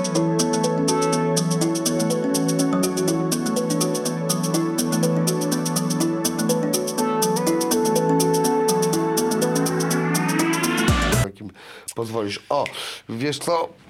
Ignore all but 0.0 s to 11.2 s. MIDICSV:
0, 0, Header, 1, 8, 480
1, 0, Start_track
1, 0, Tempo, 487805
1, 1108, Time_signature, 4, 2, 24, 8
1, 11060, End_track
2, 0, Start_track
2, 0, Title_t, "Analog synth lead"
2, 0, Program_c, 0, 81
2, 0, Note_on_c, 0, 73, 98
2, 147, Note_on_c, 0, 69, 98
2, 162, Note_off_c, 0, 73, 0
2, 861, Note_off_c, 0, 69, 0
2, 867, Note_on_c, 0, 69, 86
2, 1788, Note_off_c, 0, 69, 0
2, 6867, Note_on_c, 0, 69, 105
2, 7240, Note_on_c, 0, 71, 105
2, 7255, Note_off_c, 0, 69, 0
2, 7589, Note_on_c, 0, 69, 104
2, 7604, Note_off_c, 0, 71, 0
2, 10228, Note_off_c, 0, 69, 0
2, 10708, Note_on_c, 0, 74, 98
2, 10931, Note_off_c, 0, 74, 0
2, 10949, Note_on_c, 0, 76, 110
2, 11060, Note_off_c, 0, 76, 0
2, 11060, End_track
3, 0, Start_track
3, 0, Title_t, "Ambient pad"
3, 0, Program_c, 1, 92
3, 0, Note_on_c, 1, 52, 74
3, 0, Note_on_c, 1, 69, 81
3, 0, Note_on_c, 1, 73, 68
3, 1108, Note_on_c, 1, 66, 68
3, 2989, Note_off_c, 1, 69, 0
3, 3009, Note_off_c, 1, 66, 0
3, 3026, Note_on_c, 1, 59, 67
3, 3026, Note_on_c, 1, 62, 67
3, 3026, Note_on_c, 1, 69, 82
3, 6829, Note_off_c, 1, 52, 0
3, 6829, Note_off_c, 1, 59, 0
3, 6829, Note_off_c, 1, 62, 0
3, 6829, Note_off_c, 1, 69, 0
3, 6830, Note_off_c, 1, 73, 0
3, 6869, Note_on_c, 1, 61, 68
3, 6869, Note_on_c, 1, 66, 68
3, 6869, Note_on_c, 1, 69, 83
3, 6870, Note_on_c, 1, 52, 76
3, 10670, Note_off_c, 1, 61, 0
3, 10670, Note_off_c, 1, 66, 0
3, 10670, Note_off_c, 1, 69, 0
3, 10671, Note_off_c, 1, 52, 0
3, 10706, Note_on_c, 1, 64, 88
3, 10707, Note_on_c, 1, 50, 80
3, 10707, Note_on_c, 1, 62, 74
3, 10708, Note_on_c, 1, 57, 71
3, 11060, Note_off_c, 1, 50, 0
3, 11060, Note_off_c, 1, 57, 0
3, 11060, Note_off_c, 1, 62, 0
3, 11060, Note_off_c, 1, 64, 0
3, 11060, End_track
4, 0, Start_track
4, 0, Title_t, "Kalimba"
4, 0, Program_c, 2, 108
4, 149, Note_on_c, 2, 64, 92
4, 221, Note_off_c, 2, 64, 0
4, 388, Note_on_c, 2, 59, 90
4, 510, Note_off_c, 2, 59, 0
4, 524, Note_on_c, 2, 57, 67
4, 623, Note_off_c, 2, 57, 0
4, 629, Note_on_c, 2, 71, 73
4, 750, Note_off_c, 2, 71, 0
4, 764, Note_on_c, 2, 61, 65
4, 858, Note_off_c, 2, 61, 0
4, 869, Note_on_c, 2, 66, 64
4, 941, Note_off_c, 2, 66, 0
4, 1108, Note_on_c, 2, 59, 70
4, 1236, Note_off_c, 2, 59, 0
4, 1349, Note_on_c, 2, 54, 63
4, 1470, Note_off_c, 2, 54, 0
4, 1588, Note_on_c, 2, 64, 92
4, 1661, Note_off_c, 2, 64, 0
4, 1829, Note_on_c, 2, 59, 86
4, 1950, Note_off_c, 2, 59, 0
4, 1964, Note_on_c, 2, 57, 66
4, 2063, Note_off_c, 2, 57, 0
4, 2068, Note_on_c, 2, 71, 72
4, 2189, Note_off_c, 2, 71, 0
4, 2204, Note_on_c, 2, 61, 66
4, 2298, Note_off_c, 2, 61, 0
4, 2308, Note_on_c, 2, 61, 67
4, 2436, Note_off_c, 2, 61, 0
4, 2547, Note_on_c, 2, 61, 71
4, 2669, Note_off_c, 2, 61, 0
4, 2684, Note_on_c, 2, 54, 88
4, 2783, Note_off_c, 2, 54, 0
4, 2788, Note_on_c, 2, 66, 85
4, 2910, Note_off_c, 2, 66, 0
4, 2924, Note_on_c, 2, 66, 67
4, 3018, Note_off_c, 2, 66, 0
4, 3028, Note_on_c, 2, 64, 83
4, 3101, Note_off_c, 2, 64, 0
4, 3267, Note_on_c, 2, 59, 88
4, 3389, Note_off_c, 2, 59, 0
4, 3402, Note_on_c, 2, 57, 68
4, 3502, Note_off_c, 2, 57, 0
4, 3507, Note_on_c, 2, 71, 74
4, 3629, Note_off_c, 2, 71, 0
4, 3642, Note_on_c, 2, 62, 66
4, 3737, Note_off_c, 2, 62, 0
4, 3747, Note_on_c, 2, 66, 67
4, 3820, Note_off_c, 2, 66, 0
4, 3988, Note_on_c, 2, 59, 73
4, 4116, Note_off_c, 2, 59, 0
4, 4227, Note_on_c, 2, 54, 65
4, 4349, Note_off_c, 2, 54, 0
4, 4468, Note_on_c, 2, 64, 88
4, 4541, Note_off_c, 2, 64, 0
4, 4708, Note_on_c, 2, 59, 85
4, 4829, Note_off_c, 2, 59, 0
4, 4844, Note_on_c, 2, 57, 69
4, 4944, Note_off_c, 2, 57, 0
4, 4948, Note_on_c, 2, 71, 70
4, 5069, Note_off_c, 2, 71, 0
4, 5083, Note_on_c, 2, 62, 63
4, 5178, Note_off_c, 2, 62, 0
4, 5188, Note_on_c, 2, 66, 64
4, 5261, Note_off_c, 2, 66, 0
4, 5429, Note_on_c, 2, 59, 74
4, 5557, Note_off_c, 2, 59, 0
4, 5668, Note_on_c, 2, 54, 68
4, 5790, Note_off_c, 2, 54, 0
4, 5907, Note_on_c, 2, 64, 93
4, 5980, Note_off_c, 2, 64, 0
4, 6148, Note_on_c, 2, 59, 88
4, 6269, Note_off_c, 2, 59, 0
4, 6283, Note_on_c, 2, 57, 69
4, 6383, Note_off_c, 2, 57, 0
4, 6388, Note_on_c, 2, 71, 72
4, 6509, Note_off_c, 2, 71, 0
4, 6523, Note_on_c, 2, 62, 68
4, 6618, Note_off_c, 2, 62, 0
4, 6629, Note_on_c, 2, 66, 65
4, 6701, Note_off_c, 2, 66, 0
4, 6868, Note_on_c, 2, 59, 73
4, 6996, Note_off_c, 2, 59, 0
4, 7108, Note_on_c, 2, 54, 67
4, 7230, Note_off_c, 2, 54, 0
4, 7347, Note_on_c, 2, 64, 95
4, 7421, Note_off_c, 2, 64, 0
4, 7588, Note_on_c, 2, 59, 95
4, 7709, Note_off_c, 2, 59, 0
4, 7723, Note_on_c, 2, 57, 68
4, 7823, Note_off_c, 2, 57, 0
4, 7829, Note_on_c, 2, 71, 77
4, 7950, Note_off_c, 2, 71, 0
4, 7965, Note_on_c, 2, 61, 69
4, 8058, Note_off_c, 2, 61, 0
4, 8068, Note_on_c, 2, 66, 69
4, 8141, Note_off_c, 2, 66, 0
4, 8308, Note_on_c, 2, 59, 74
4, 8436, Note_off_c, 2, 59, 0
4, 8548, Note_on_c, 2, 54, 68
4, 8670, Note_off_c, 2, 54, 0
4, 8789, Note_on_c, 2, 64, 91
4, 8861, Note_off_c, 2, 64, 0
4, 9028, Note_on_c, 2, 59, 87
4, 9150, Note_off_c, 2, 59, 0
4, 9163, Note_on_c, 2, 57, 69
4, 9263, Note_off_c, 2, 57, 0
4, 9268, Note_on_c, 2, 71, 77
4, 9389, Note_off_c, 2, 71, 0
4, 9401, Note_on_c, 2, 61, 68
4, 9497, Note_off_c, 2, 61, 0
4, 9506, Note_on_c, 2, 66, 71
4, 9580, Note_off_c, 2, 66, 0
4, 9748, Note_on_c, 2, 59, 75
4, 9876, Note_off_c, 2, 59, 0
4, 9988, Note_on_c, 2, 54, 69
4, 10110, Note_off_c, 2, 54, 0
4, 10228, Note_on_c, 2, 64, 92
4, 10301, Note_off_c, 2, 64, 0
4, 10467, Note_on_c, 2, 59, 89
4, 10589, Note_off_c, 2, 59, 0
4, 10603, Note_on_c, 2, 57, 70
4, 10703, Note_off_c, 2, 57, 0
4, 10708, Note_on_c, 2, 59, 76
4, 10836, Note_off_c, 2, 59, 0
4, 10949, Note_on_c, 2, 54, 74
4, 11060, Note_off_c, 2, 54, 0
4, 11060, End_track
5, 0, Start_track
5, 0, Title_t, "Analog synth bass"
5, 0, Program_c, 3, 38
5, 10947, Note_on_c, 3, 35, 100
5, 11060, Note_off_c, 3, 35, 0
5, 11060, End_track
6, 0, Start_track
6, 0, Title_t, "Downlifter"
6, 0, Program_c, 4, 103
6, 10707, Note_on_c, 4, 60, 78
6, 11060, Note_off_c, 4, 60, 0
6, 11060, End_track
7, 0, Start_track
7, 0, Title_t, "Riser"
7, 0, Program_c, 5, 103
7, 6868, Note_on_c, 5, 60, 70
7, 10708, Note_off_c, 5, 60, 0
7, 11060, End_track
8, 0, Start_track
8, 0, Title_t, "Drums"
8, 44, Note_on_c, 9, 82, 36
8, 143, Note_off_c, 9, 82, 0
8, 149, Note_on_c, 9, 82, 48
8, 247, Note_off_c, 9, 82, 0
8, 389, Note_on_c, 9, 82, 86
8, 487, Note_off_c, 9, 82, 0
8, 524, Note_on_c, 9, 82, 37
8, 623, Note_off_c, 9, 82, 0
8, 629, Note_on_c, 9, 82, 48
8, 727, Note_off_c, 9, 82, 0
8, 869, Note_on_c, 9, 82, 83
8, 968, Note_off_c, 9, 82, 0
8, 1004, Note_on_c, 9, 82, 36
8, 1102, Note_off_c, 9, 82, 0
8, 1110, Note_on_c, 9, 82, 47
8, 1208, Note_off_c, 9, 82, 0
8, 1350, Note_on_c, 9, 82, 84
8, 1448, Note_off_c, 9, 82, 0
8, 1485, Note_on_c, 9, 82, 36
8, 1583, Note_off_c, 9, 82, 0
8, 1590, Note_on_c, 9, 82, 49
8, 1688, Note_off_c, 9, 82, 0
8, 1724, Note_on_c, 9, 82, 34
8, 1823, Note_off_c, 9, 82, 0
8, 1830, Note_on_c, 9, 82, 83
8, 1928, Note_off_c, 9, 82, 0
8, 1965, Note_on_c, 9, 82, 36
8, 2064, Note_off_c, 9, 82, 0
8, 2071, Note_on_c, 9, 82, 48
8, 2169, Note_off_c, 9, 82, 0
8, 2311, Note_on_c, 9, 82, 80
8, 2409, Note_off_c, 9, 82, 0
8, 2446, Note_on_c, 9, 82, 37
8, 2545, Note_off_c, 9, 82, 0
8, 2551, Note_on_c, 9, 82, 48
8, 2649, Note_off_c, 9, 82, 0
8, 2790, Note_on_c, 9, 82, 81
8, 2888, Note_off_c, 9, 82, 0
8, 2925, Note_on_c, 9, 82, 36
8, 3024, Note_off_c, 9, 82, 0
8, 3030, Note_on_c, 9, 82, 46
8, 3128, Note_off_c, 9, 82, 0
8, 3269, Note_on_c, 9, 82, 85
8, 3368, Note_off_c, 9, 82, 0
8, 3405, Note_on_c, 9, 82, 35
8, 3503, Note_off_c, 9, 82, 0
8, 3510, Note_on_c, 9, 82, 47
8, 3608, Note_off_c, 9, 82, 0
8, 3644, Note_on_c, 9, 82, 33
8, 3742, Note_off_c, 9, 82, 0
8, 3749, Note_on_c, 9, 82, 79
8, 3847, Note_off_c, 9, 82, 0
8, 3885, Note_on_c, 9, 82, 36
8, 3984, Note_off_c, 9, 82, 0
8, 3991, Note_on_c, 9, 82, 45
8, 4089, Note_off_c, 9, 82, 0
8, 4231, Note_on_c, 9, 82, 81
8, 4329, Note_off_c, 9, 82, 0
8, 4365, Note_on_c, 9, 82, 36
8, 4464, Note_off_c, 9, 82, 0
8, 4471, Note_on_c, 9, 82, 45
8, 4569, Note_off_c, 9, 82, 0
8, 4711, Note_on_c, 9, 82, 80
8, 4809, Note_off_c, 9, 82, 0
8, 4847, Note_on_c, 9, 82, 35
8, 4945, Note_off_c, 9, 82, 0
8, 4952, Note_on_c, 9, 82, 46
8, 5050, Note_off_c, 9, 82, 0
8, 5192, Note_on_c, 9, 82, 79
8, 5291, Note_off_c, 9, 82, 0
8, 5327, Note_on_c, 9, 82, 33
8, 5425, Note_off_c, 9, 82, 0
8, 5432, Note_on_c, 9, 82, 46
8, 5530, Note_off_c, 9, 82, 0
8, 5566, Note_on_c, 9, 82, 32
8, 5665, Note_off_c, 9, 82, 0
8, 5671, Note_on_c, 9, 82, 75
8, 5770, Note_off_c, 9, 82, 0
8, 5807, Note_on_c, 9, 82, 34
8, 5906, Note_off_c, 9, 82, 0
8, 5912, Note_on_c, 9, 82, 44
8, 6010, Note_off_c, 9, 82, 0
8, 6151, Note_on_c, 9, 82, 77
8, 6250, Note_off_c, 9, 82, 0
8, 6287, Note_on_c, 9, 82, 35
8, 6386, Note_off_c, 9, 82, 0
8, 6392, Note_on_c, 9, 82, 44
8, 6491, Note_off_c, 9, 82, 0
8, 6631, Note_on_c, 9, 82, 79
8, 6729, Note_off_c, 9, 82, 0
8, 6765, Note_on_c, 9, 82, 34
8, 6863, Note_off_c, 9, 82, 0
8, 6870, Note_on_c, 9, 82, 45
8, 6969, Note_off_c, 9, 82, 0
8, 7110, Note_on_c, 9, 82, 82
8, 7208, Note_off_c, 9, 82, 0
8, 7244, Note_on_c, 9, 82, 34
8, 7343, Note_off_c, 9, 82, 0
8, 7351, Note_on_c, 9, 82, 46
8, 7450, Note_off_c, 9, 82, 0
8, 7487, Note_on_c, 9, 82, 33
8, 7586, Note_off_c, 9, 82, 0
8, 7592, Note_on_c, 9, 82, 76
8, 7690, Note_off_c, 9, 82, 0
8, 7726, Note_on_c, 9, 82, 34
8, 7825, Note_off_c, 9, 82, 0
8, 7831, Note_on_c, 9, 82, 44
8, 7930, Note_off_c, 9, 82, 0
8, 8071, Note_on_c, 9, 82, 77
8, 8169, Note_off_c, 9, 82, 0
8, 8206, Note_on_c, 9, 82, 35
8, 8305, Note_off_c, 9, 82, 0
8, 8310, Note_on_c, 9, 82, 46
8, 8409, Note_off_c, 9, 82, 0
8, 8549, Note_on_c, 9, 82, 75
8, 8648, Note_off_c, 9, 82, 0
8, 8684, Note_on_c, 9, 82, 34
8, 8783, Note_off_c, 9, 82, 0
8, 8790, Note_on_c, 9, 82, 48
8, 8888, Note_off_c, 9, 82, 0
8, 9030, Note_on_c, 9, 82, 80
8, 9128, Note_off_c, 9, 82, 0
8, 9163, Note_on_c, 9, 82, 34
8, 9262, Note_off_c, 9, 82, 0
8, 9269, Note_on_c, 9, 82, 45
8, 9367, Note_off_c, 9, 82, 0
8, 9404, Note_on_c, 9, 82, 34
8, 9502, Note_off_c, 9, 82, 0
8, 9509, Note_on_c, 9, 82, 76
8, 9607, Note_off_c, 9, 82, 0
8, 9644, Note_on_c, 9, 82, 35
8, 9742, Note_off_c, 9, 82, 0
8, 9750, Note_on_c, 9, 82, 45
8, 9848, Note_off_c, 9, 82, 0
8, 9989, Note_on_c, 9, 82, 81
8, 10087, Note_off_c, 9, 82, 0
8, 10124, Note_on_c, 9, 82, 35
8, 10222, Note_off_c, 9, 82, 0
8, 10228, Note_on_c, 9, 82, 45
8, 10326, Note_off_c, 9, 82, 0
8, 10363, Note_on_c, 9, 82, 31
8, 10461, Note_off_c, 9, 82, 0
8, 10468, Note_on_c, 9, 82, 76
8, 10566, Note_off_c, 9, 82, 0
8, 10605, Note_on_c, 9, 82, 34
8, 10703, Note_off_c, 9, 82, 0
8, 10707, Note_on_c, 9, 36, 119
8, 10707, Note_on_c, 9, 42, 66
8, 10709, Note_on_c, 9, 82, 52
8, 10805, Note_off_c, 9, 42, 0
8, 10806, Note_off_c, 9, 36, 0
8, 10808, Note_off_c, 9, 82, 0
8, 10841, Note_on_c, 9, 42, 30
8, 10939, Note_off_c, 9, 42, 0
8, 10946, Note_on_c, 9, 37, 97
8, 10946, Note_on_c, 9, 45, 75
8, 10946, Note_on_c, 9, 46, 97
8, 10948, Note_on_c, 9, 82, 92
8, 10952, Note_on_c, 9, 62, 63
8, 11044, Note_off_c, 9, 37, 0
8, 11044, Note_off_c, 9, 45, 0
8, 11044, Note_off_c, 9, 46, 0
8, 11047, Note_off_c, 9, 82, 0
8, 11050, Note_off_c, 9, 62, 0
8, 11060, End_track
0, 0, End_of_file